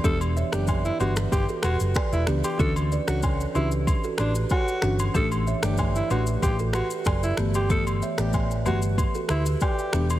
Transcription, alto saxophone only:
\new Staff \with { instrumentName = "Alto saxophone" } { \time 4/4 \key g \lydian \tempo 4 = 94 a'16 r8 g'16 r16 e'16 fis'16 r16 g'16 r16 fis'16 r8 e'16 r16 g'16 | a'16 r8 fis'16 r8 e'16 r8. d'16 r16 fis'8. r16 | a'16 r8 g'16 r16 e'16 fis'16 r16 g'16 r16 fis'16 r8 e'16 r16 g'16 | a'16 r8 g'16 r8 fis'16 r8. e'16 r16 g'8. r16 | }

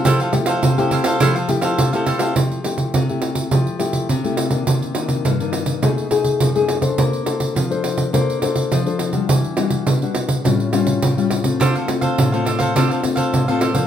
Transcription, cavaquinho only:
\new Staff \with { instrumentName = "Cavaquinho" } { \time 4/4 \key f \major \tempo 4 = 104 <e' a' c'' f''>16 <a' c'' f''>16 r16 <a' c'' f''>8 <a' c'' f''>16 <e' a' c'' f''>16 <a' c'' f''>16 <e' a' c'' f''>16 <a' c'' f''>16 r16 <a' c'' f''>8 <a' c'' f''>16 <e' a' c'' f''>16 <a' c'' f''>16 | r1 | r1 | r1 |
r1 | <d' a' c'' f''>16 <a' c'' f''>16 r16 <a' c'' f''>8 <a' c'' f''>16 <d' a' c'' f''>16 <a' c'' f''>16 <d' a' c'' f''>16 <a' c'' f''>16 r16 <a' c'' f''>8 <a' c'' f''>16 <d' a' c'' f''>16 <a' c'' f''>16 | }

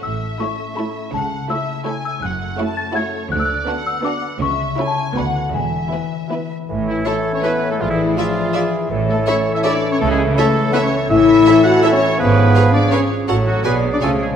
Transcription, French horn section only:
\new Staff \with { instrumentName = "French horn section" } { \time 3/4 \key a \major \tempo 4 = 164 r2. | r2. | r2. | r2. |
r2. | r2. | r8 e8 a8. cis'16 b8. a16 | f16 e8. f4. r8 |
r8 a8 cis'8. e'16 d'8. cis'16 | a16 gis8. a4 b16 cis'8. | \key cis \phrygian e'4. fis'8 e'16 cis'8. | b4. d'8 cis'8 r8 |
r8 fis8 b8. d'16 a8 gis8 | }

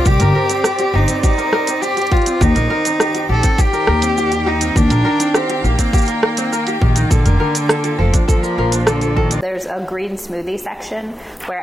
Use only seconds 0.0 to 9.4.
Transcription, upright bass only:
\new Staff \with { instrumentName = "Upright bass" } { \clef bass \time 4/4 \key bes \major \tempo 4 = 102 c,16 g,,16 r4 g,,16 r2 r16 | ees,16 bes,,16 r4 bes,,16 r8. ees,4. | ees,16 bes,,16 r4 bes,,16 r4. r16 bes,,16 r16 | bes,,16 f,,16 r4 f,,16 r8. bes,,4. | }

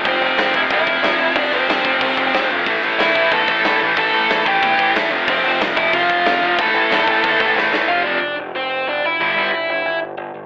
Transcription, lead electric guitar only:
\new Staff \with { instrumentName = "Lead electric guitar" } { \time 4/4 \key f \lydian \tempo 4 = 184 <c' c''>4. <e' e''>8 <e' e''>2 | <d' d''>8 <c' c''>2. r8 | r4 <e' e''>4 <a' a''>4. r8 | <a' a''>4. <g' g''>4. r4 |
<c' c''>4 r8 <e' e''>8 <f' f''>2 | <a' a''>2. r4 | <f' f''>8 <d' d''>4 r8 <c' c''>4 <d' d''>8 <e' e''>8~ | <e' e''>2~ <e' e''>8 r4. | }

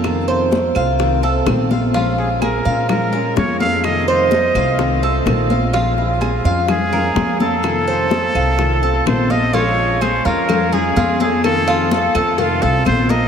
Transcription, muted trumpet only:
\new Staff \with { instrumentName = "Muted trumpet" } { \time 4/4 \key bes \minor \tempo 4 = 126 r1 | r8 aes'8 bes'4 bes'4 des''8 f''8 | ees''8 ees''2 r4. | r8 f'4. aes'4. a'8~ |
a'2. c''8 ees''8 | des''4 c''8 bes'4 aes'4 aes'8 | a'4 a'4 f'8 a'8 c''8 ees''8 | }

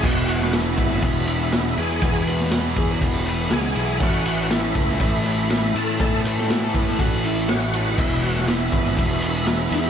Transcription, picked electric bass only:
\new Staff \with { instrumentName = "Picked electric bass" } { \clef bass \time 4/4 \key e \major \tempo 4 = 121 e,,4. gis,,8 e,,4. e,8 | e,4. e,8 e,,4 cis,8 b,,8 | a,,4. cis,8 a,,4. a,8 | a,4. a,8 a,,2 |
e,,4. gis,,8 e,,4. e,8 | }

